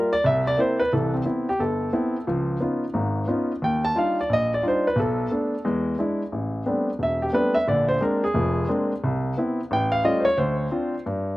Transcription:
Already playing: G3 A#3 F4 A#4
0.13 D5
0.24 C2 E5
0.47 D5
0.58 A#3 C4 E4 C5
0.80 B4
0.93 C2 E3 A4
1.14 C4
1.25 B3 C4 E4
1.49 G4
1.59 G1 A4
1.93 B3 C4 E4
2.27 C#2 F3
2.60 B3 C#4 D#4 F4
2.94 G#1 G#2
3.27 B3 C#4 D#4 F4
3.62 D#2 G5
3.85 A5
3.95 G3 D4 D#4 F4 F5
4.21 D5
4.29 A#1 D#5
4.54 D5
4.62 G3 D4 D#4 F4
4.68 C5
4.87 B4
4.96 B1 A4
5.31 A3 B3 D4
5.65 E2 G#3
5.99 G#3 D4 E4
6.32 A1
6.66 G3 A3 B3 C4 D4
6.99 E1 E5
7.22 G4
7.33 G3 A3 B3 C4 D4 B4
7.55 E5
7.67 A#1 D3 D5
7.89 C5
8.00 G#3 A#3 C4 D4 A#4
8.24 G#4
8.34 F1 F2
8.69 G#3 A#3 C4 D4
9.04 C2
9.38 B3 C4 E4
9.71 A1 G5
9.92 F5
10.04 G3 A3 C#4 F4 D#5
10.20 C5
10.25 C#5
10.38 D2 C5
10.71 C4 D4 F4
11.06 G2

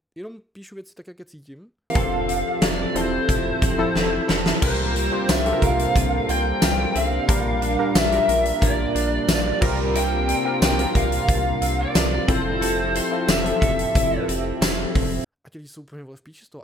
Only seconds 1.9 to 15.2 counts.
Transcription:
Already playing: A#3 C4 E4 G4 F5
1.95 F1 F3 C4 F4 A4, kick, closed hi-hat
2.28 C4, closed hi-hat
2.62 F1 E4 D5, snare, closed hi-hat
2.95 E1 F3 C4 E4 A4 C5, closed hi-hat
3.29 F1 E4, kick, closed hi-hat
3.62 F1 C4, kick, closed hi-hat
3.78 F3 C4 E4 A4
3.95 F1 E4, snare
4.28 F1 A4, snare
4.46 snare
4.62 C2 C3 G3 A#3 C4 D4 F4 G4 A#4 C5, kick, crash
4.95 C4, closed hi-hat
5.12 C4 F4 G4 C5
5.29 C2 F4 E5, snare, closed hi-hat, tambourine
5.45 C4 F4 G4 A4, closed hi-hat
5.53 A#4
5.62 C2 A#4 F5, kick, closed hi-hat
5.79 closed hi-hat
5.95 C2 F4, kick, closed hi-hat
6.29 C2 C4 G5, closed hi-hat
6.62 C2 F4, snare, closed hi-hat, tambourine
6.95 C2 C4 F5, closed hi-hat
7.28 A#1 A#2 G3 A#3 D4 F4 G4 A#4, kick, closed hi-hat
7.62 D4, closed hi-hat
7.79 D4 F4 G4 A#4
7.95 A#1 F4 E5, snare, closed hi-hat, tambourine
8.12 D4 F4 G4 A#4, closed hi-hat
8.28 A#1 A#4, closed hi-hat
8.45 closed hi-hat
8.62 A#1 F4 D5, kick, closed hi-hat
8.95 A#1 D4, closed hi-hat
9.28 A#1 F4, snare, closed hi-hat, tambourine
9.61 C2 C3 G3 C4 F4 G4 A#4, kick, crash
9.95 G3 A#4 G5, closed hi-hat
10.28 C4, closed hi-hat
10.45 C4 F4 G4 A#4
10.62 C2 F4 G5, snare, closed hi-hat, tambourine
10.78 C4 F4 G4 A#4, closed hi-hat
10.95 C2 A#4 F5, kick, closed hi-hat
11.12 closed hi-hat
11.28 C2 F4, kick, closed hi-hat
11.62 C2 C4, closed hi-hat
11.81 D5
11.95 C2 F4, snare, closed hi-hat, tambourine
12.28 F1 F3 C4 E4 F4 G4 A4 C5 E5, kick, closed hi-hat
12.61 C4 A4, closed hi-hat
12.95 C4 C5, closed hi-hat
13.11 C4 E4 F4 A4
13.28 F1 E4 E5, snare, closed hi-hat, tambourine
13.44 F3 C4 E4 A4, closed hi-hat
13.61 F1 A4, kick, closed hi-hat
13.79 closed hi-hat
13.95 F1 E4, kick, closed hi-hat
14.28 F1 C4, closed hi-hat
14.61 F1 E4, snare, closed hi-hat, tambourine
14.95 F1 C4, kick, open hi-hat

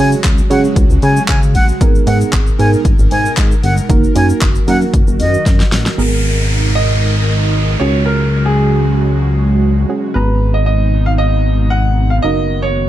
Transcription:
Already playing: C#3 F#3 G#3 C#4 F#4
0.00 C#3 G#4 C#5
0.12 shaker
0.24 C#2, kick, clap, closed hi-hat, shaker
0.38 shaker
0.50 C#3 C#4 F#4 G#4 C#5 F#5, open hi-hat, shaker
0.64 shaker
0.76 C#2, kick, closed hi-hat, shaker
0.90 C#2, shaker
1.02 C#3 G#5, open hi-hat, shaker
1.17 shaker
1.28 C#3 G#5, kick, clap, closed hi-hat, shaker
1.43 shaker
1.55 A1 F#5, open hi-hat, shaker
1.69 shaker
1.81 G#1 B2 B3 D#4 G#4 A#4, kick, closed hi-hat, shaker
1.95 shaker
2.07 G#2 B3 D#4 G#4 A#4 F#5, open hi-hat, shaker
2.21 shaker
2.33 G#1, kick, clap, closed hi-hat, shaker
2.47 shaker
2.59 G#2 B3 D#4 G#4 A#4 G#5, open hi-hat, shaker
2.73 shaker
2.85 G#1, kick, closed hi-hat, shaker
2.99 G#1, shaker
3.11 G#2 G#5, open hi-hat, shaker
3.25 shaker
3.37 G#2, kick, clap, closed hi-hat, shaker
3.51 shaker
3.63 G1 F#5, open hi-hat, shaker
3.77 shaker
3.89 F#1 D#3 F#3 A#3 D#4 F#4 A#4, kick, closed hi-hat, shaker
4.04 shaker
4.15 F#2 A#3 D#4 F#4 A#4 G#5, open hi-hat, shaker
4.29 shaker
4.42 F#1, kick, clap, closed hi-hat, shaker
4.55 shaker
4.68 F#2 A#3 D#4 F#4 A#4 F#5, open hi-hat, shaker
4.82 shaker
4.94 F#1, kick, closed hi-hat, shaker
5.07 F#1, shaker
5.20 F#2 D#5, open hi-hat, shaker
5.34 shaker
5.46 F#2, kick, snare, closed hi-hat, shaker
5.60 snare, shaker
5.72 A1, snare, open hi-hat, shaker
5.86 snare, shaker
5.98 G#1 B2 G#3 B3 D#4 G#4 A#4, downlifter
6.75 D#5
7.79 C#2 C#3 F#3 C#4 F#4 G#4 C#5
8.06 A#4
8.46 G#4
9.89 C#4 F#4 G#4
10.14 G#1 B2 B3 D#4 G#4 B4 A#5
10.54 D#5
10.66 D#5
11.06 F5
11.18 D#5
11.70 F#5
12.10 F5
12.22 F#1 D#3 F#3 D#4 F#4 A#4 D#5
12.62 C#5

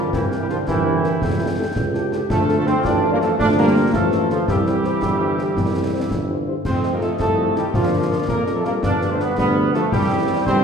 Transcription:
Already playing: D3 F3 A#4 D5
0.12 C2 C3 E3 E4 A#4 G5, concert bass drum, snare
0.31 E4 G4 A#4, snare
0.40 E3 G3 G4
0.49 D3 F3 E4 F4 G4 A#4, snare
0.67 G1 C3 E3 E4 A#4 G5, concert bass drum, snare
0.85 E4 G4 A#4
1.03 E4 G4 A#4, snare
1.22 C#2 A4 G5, concert bass drum, snare
1.39 E4 G4 A4
1.58 E4 G4 A4
1.76 C#2, concert bass drum, snare
1.93 E4 G4 A4, snare
2.12 E4 G4 A4, snare
2.30 D2 F3 A3 F4 A4 F5, concert bass drum, snare, crash
2.48 D4 F4 A4, snare
2.57 F3 A3 A4
2.66 A3 C4 D4 F4 A4 C5, snare
2.84 A1 A3 D4 F4 D5 F5, concert bass drum, snare
3.03 D4 F4 A4
3.12 G3 A#3 A#4
3.20 F3 A3 D4 F4 A4, snare
3.38 D2 A3 D4 F4 D5 F5, concert bass drum, snare
3.57 G3 A#3 D4 F4 A4 A#4
3.75 D4 F4 A4
3.94 A1 F3 A3 F4 A4 F5, concert bass drum, snare
4.11 D4 F4 A4, snare
4.29 D3 F3 D4 F4 A4, snare
4.48 C2 E3 G3 G4 E5, concert bass drum, snare
4.66 E4 G4 C5, snare
4.84 E4 G4 C5, snare
5.02 G1, concert bass drum, snare
5.20 E4 G4 C5
5.38 E4 G4 C5, snare
5.57 C2, concert bass drum, snare
5.74 E4 G4 C5
5.93 E4 G4 C5
6.11 G1, concert bass drum, snare
6.29 E4 G4 C5
6.46 E4 G4 C5
6.65 F2 A3 C4 A4 C5 D#5, concert bass drum, snare, crash
6.82 D#4 F4 A4, snare
6.92 G3 A#3 A#4
7.01 F3 A3 D#4 F4 A4, snare
7.19 C2 F3 A3 A4, concert bass drum, snare
7.37 D#4 F4 A4
7.55 D#3 G3 D#4 F4 G4 A4, snare
7.73 A#1 D3 F3 F4 A#4 D5, concert bass drum, snare
7.92 D4 F4 A#4
8.10 D4 F4 A#4
8.28 F2 F3 A#3 A#4, concert bass drum, snare
8.46 D4 F4 A#4, snare
8.55 F3 A3 A4
8.65 G3 A#3 D4 F4 A#4, snare
8.82 G1 B3 D4 B4 D5 F5, concert bass drum, snare
9.01 F4 G4 B4, snare
9.10 A3 C4 C5
9.19 G3 B3 F4 G4 B4, snare
9.37 D2 G3 B3 B4, concert bass drum, snare
9.56 F4 G4 B4
9.73 F3 A3 F4 G4 A4 B4, snare
9.91 C2 E3 G3 G4 C5 E5, concert bass drum, snare
10.11 E4 G4 C5
10.29 E4 G4 C5
10.46 G1 G3 C4 C5, concert bass drum, snare

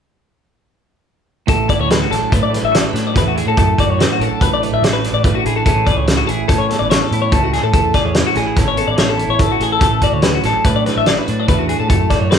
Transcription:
1.47 A1 A2 A4, kick, closed hi-hat
1.68 E4 D5, kick, closed hi-hat
1.79 D2 F#4 C#5
1.88 F#3 B4, snare, closed hi-hat
2.02 F#4
2.10 A1 D4 A4, snare, closed hi-hat
2.30 A2 A3 B4, kick, closed hi-hat
2.43 D5
2.50 A2, closed hi-hat
2.54 B4, snare
2.63 A1 E5
2.72 F#4, snare, closed hi-hat
2.76 D5
2.86 B4
2.94 A2 D4, snare, closed hi-hat
3.07 D5
3.14 E2 A2 B4, kick, snare, closed hi-hat
3.28 F#4
3.36 E4 G#4, closed hi-hat
3.46 A2 F#4 A4
3.57 F#2 A2 A4, kick, closed hi-hat
3.78 F#4 D5, kick, closed hi-hat
3.88 F#2 C#5
3.99 F#3 B4, snare, closed hi-hat
4.12 F#4
4.20 A1 D4 A4, closed hi-hat
4.41 A1 A3 B4, kick, closed hi-hat
4.53 D5
4.62 A2 B4, closed hi-hat
4.72 A1 E5
4.81 A1 F#4 D5, snare, closed hi-hat
4.93 B4
5.04 D4, snare, closed hi-hat
5.13 A1 D5
5.24 A2 B4, kick, closed hi-hat
5.35 F#4
5.45 A1 E4 G#4, closed hi-hat
5.56 F#4 A4
5.66 A1 A2 E3 C#4 E4 G#4 A4, kick, closed hi-hat
5.86 G#4 D5, kick, closed hi-hat
5.97 C#2 C#5
6.06 E3 B4, snare, closed hi-hat
6.17 F#4
6.27 A1 E4 G#4, closed hi-hat
6.48 A2 C#4 A4, kick, snare, closed hi-hat
6.58 C#5
6.70 E2 A4, snare, closed hi-hat
6.79 G#1 D5
6.90 A4 C#5, snare, closed hi-hat
7.00 A4
7.11 A2 E4, closed hi-hat
7.22 C#5
7.32 C#2 A2 A4, kick, closed hi-hat
7.44 F#4
7.53 G#4 A4, snare, closed hi-hat
7.63 A2 A4
7.72 E2 A2 A4, kick, closed hi-hat
7.94 G#4 D5, kick, snare, closed hi-hat
8.05 E2 C#5
8.14 E3 B4, snare, closed hi-hat
8.27 F#4
8.35 A1 C#4 G#4, snare, closed hi-hat
8.46 E4
8.56 G#1 C#4 A4, kick, snare, closed hi-hat
8.68 C#5
8.76 E2 A4, closed hi-hat
8.87 A1 D5
8.96 A1 A4 C#5, snare, closed hi-hat
9.09 A4
9.17 E4, closed hi-hat
9.28 A1 C#5
9.39 A2 A4, kick, closed hi-hat
9.52 F#4
9.60 A1 G#4 A4, closed hi-hat
9.72 A4
9.79 A1 A2 A4, kick, closed hi-hat
10.01 F#4 D5, kick, closed hi-hat
10.13 D2 C#5
10.22 F#3 B4, snare, closed hi-hat
10.34 F#4
10.43 A1 D4 A4, snare, closed hi-hat
10.64 A2 A3 B4, kick, closed hi-hat
10.76 D5
10.86 A2 B4, snare, closed hi-hat
10.96 A1 E5
11.06 F#4 D5, snare, closed hi-hat
11.19 B4
11.28 A2 D4, closed hi-hat
11.40 D5
11.48 E2 A2 B4, kick, closed hi-hat
11.59 F#4
11.69 F#4 G#4, closed hi-hat
11.80 A2 A4
11.89 F#2 A2 A4, kick, closed hi-hat
12.10 F#4 D5, kick, snare, closed hi-hat
12.20 F#2 C#5
12.31 F#3 B4, snare, closed hi-hat

